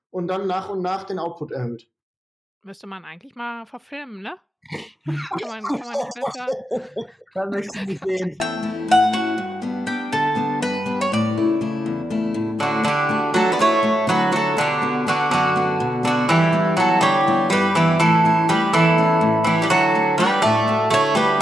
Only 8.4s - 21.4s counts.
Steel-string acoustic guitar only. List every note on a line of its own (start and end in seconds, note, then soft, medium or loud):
8.40 8.87 E2 medium
8.40 8.54 A3 soft
8.40 8.54 C#4 soft
8.40 8.54 E4 soft
8.63 9.03 A3 soft
8.63 9.03 C#4 soft
8.63 9.03 E4 medium
8.88 9.36 A2 medium
9.13 9.33 A3 soft
9.13 9.33 C#4 soft
9.13 9.33 E4 soft
9.38 9.86 G2 medium
9.62 9.85 G3 soft
9.62 9.85 B3 soft
9.62 9.85 D4 soft
9.86 10.26 G3 soft
9.86 10.26 B3 soft
9.86 10.26 D4 soft
10.13 10.60 D3 medium
10.35 10.75 G3 soft
10.35 10.76 B3 soft
10.35 10.76 D4 soft
10.62 11.10 G2 medium
10.86 11.06 G3 soft
10.86 11.06 B3 soft
10.86 11.06 D4 soft
11.12 11.38 A2 medium
11.37 11.60 C#3 soft
11.37 11.60 A3 soft
11.37 11.61 E4 soft
11.61 12.00 C#3 soft
11.61 12.00 A3 soft
11.61 12.01 E4 soft
11.86 12.33 E2 medium
12.10 12.50 C#3 soft
12.10 12.50 A3 soft
12.10 12.50 E4 soft
12.34 12.82 A2 medium
12.59 12.79 A3 soft
12.59 12.79 C#4 soft
12.59 12.79 E4 soft
12.83 13.31 D3 medium
13.09 13.33 A3 soft
13.09 13.33 D4 soft
13.09 13.33 F#4 medium
13.34 13.73 A3 soft
13.34 13.73 D4 soft
13.34 13.73 F#4 soft
13.59 14.06 A2 medium
13.83 14.22 A3 soft
13.83 14.22 D4 soft
13.83 14.23 F#4 soft
14.07 14.55 D3 medium
14.32 14.51 A3 soft
14.32 14.52 D4 soft
14.32 14.52 F#4 soft
14.57 15.04 B2 medium
14.82 15.05 B3 soft
14.82 15.06 D4 soft
14.82 15.06 F#4 soft
15.07 15.45 B3 soft
15.07 15.46 D4 soft
15.07 15.46 F#4 medium
15.31 15.78 F#2 medium
15.56 15.95 B3 medium
15.56 15.95 D4 soft
15.56 15.95 F#4 medium
15.80 16.27 B2 medium
16.03 16.23 B3 soft
16.03 16.24 D4 soft
16.03 16.24 F#4 medium
16.29 16.76 G2 medium
16.53 16.76 G3 soft
16.53 16.76 B3 soft
16.53 16.76 E4 soft
16.77 17.16 G3 soft
16.77 17.16 B3 soft
16.77 17.17 E4 medium
17.02 17.49 D3 medium
17.27 17.66 G3 soft
17.27 17.66 B3 soft
17.27 17.67 E4 medium
17.52 17.99 G2 medium
17.75 17.95 G3 soft
17.75 17.95 B3 soft
17.75 17.96 E4 soft
18.02 18.48 A2 medium
18.25 18.48 A3 soft
18.25 18.48 C#4 soft
18.25 18.49 E4 medium
18.49 18.88 A3 soft
18.49 18.88 C#4 soft
18.49 18.88 E4 soft
18.74 19.21 E2 medium
18.98 19.37 A3 soft
18.98 19.37 C#4 soft
18.98 19.37 E4 soft
19.21 19.69 A2 medium
19.46 19.66 A3 soft
19.46 19.66 C#4 soft
19.46 19.66 E4 soft
19.71 20.18 D3 medium
19.95 20.18 A3 soft
19.95 20.18 D4 soft
19.95 20.18 F#4 soft
20.19 20.58 A3 soft
20.19 20.59 D4 soft
20.19 20.59 F#4 soft
20.44 20.91 A2 medium
20.67 21.07 A3 soft
20.67 21.07 D4 soft
20.67 21.08 F#4 medium
20.93 21.40 D3 medium
21.15 21.35 A3 soft
21.15 21.36 D4 soft
21.15 21.36 F#4 medium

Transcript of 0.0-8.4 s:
und dann nach und nach den Output erhöht. Müsste man eigentlich mal verfilmen, ne? kann, man, kann man besser. Da möchte ich nicht sehen.